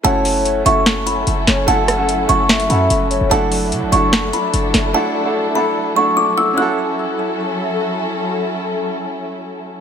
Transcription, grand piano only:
X:1
M:4/4
L:1/16
Q:1/4=147
K:F#m
V:1 name="Grand piano"
[A,CEFA]4- [A,CEFA] z [A,CEFA]6 z4 | [A,CEFA]2 z [A,CEFA]2 z [A,CEFA]3 z [A,CEFA]4- [A,CEFA] z | [A,DEFA]4- [A,DEFA] z [A,DEFA]6 z4 | [A,DEFA]2 z [A,DEFA]2 z [A,DEFA]3 z [A,DEFA]4- [A,DEFA] z |
[CEFA]16- | [CEFA]16 |]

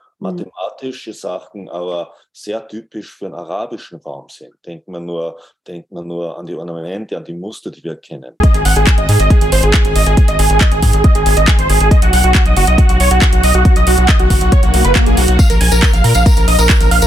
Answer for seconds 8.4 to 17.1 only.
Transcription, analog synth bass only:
X:1
M:4/4
L:1/16
Q:1/4=138
K:Abmix
V:1 name="Analog synth bass" clef=bass
z A,,, A,,, A,,, z A,,, A,, A,,, z A,,, A,,, A,,, z A,,, A,,, A,,, | z A,,, A,,, A,,, z A,,, A,, A,,, z A,,, A,,, A,,, z A,,, A,,, A,,, | z =B,,, B,,, B,,, z B,,, ^F,,, B,,, z B,,, B,,, B,,, z B,,, B,,, B,,, | z =B,,, B,,, B,,, z B,,, ^F,,, B,,, z B,,, B,,, F,,, z B,,, B,,, B,,, |
z B,,, B,,, B,,, z B,,, B,, B,,, z B,,, B,,, B,,, z B,,, B,,, B,,, |]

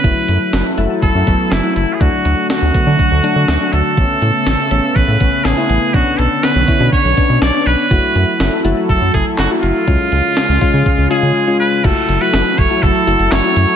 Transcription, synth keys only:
X:1
M:4/4
L:1/16
Q:1/4=122
K:F#m
V:1 name="Synth keys"
[F,A,E]4- [F,A,E] z [F,A,E] [F,A,E]3 [F,A,B,]3 [F,A,E]3 | [F,A,D]4- [F,A,D] z [F,A,B,] [F,A,D]3 [F,A,D]3 [F,A,D]3 | [A,B,C]4- [A,B,C] z [A,B,C] [A,B,C]3 [A,B,C]3 [A,B,E]3 | [B,CD]4- [B,CD] z [B,CE] [B,CD]3 [B,CD]3 [B,CD]3 |
[A,EF]4- [A,EF] z [A,EF] [A,EF]3 [A,EA]3 [A,EF]3 | [G,C^E]4- [G,CE] z [G,CE] [G,CG]3 [G,CE]3 [G,CE]3 | [A,EF]3 [A,EF]4 [A,EF]3 [A,EF]3 [A,EF]3 |]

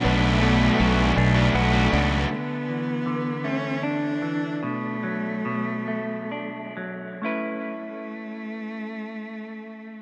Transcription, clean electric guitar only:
X:1
M:3/4
L:1/8
Q:1/4=74
K:A
V:1 name="Clean electric guitar"
[B,,F,DF] A, F, D F D | D, E, D, A, D E, | B,, F, B,, A, D F, | [A,CEB]6 |]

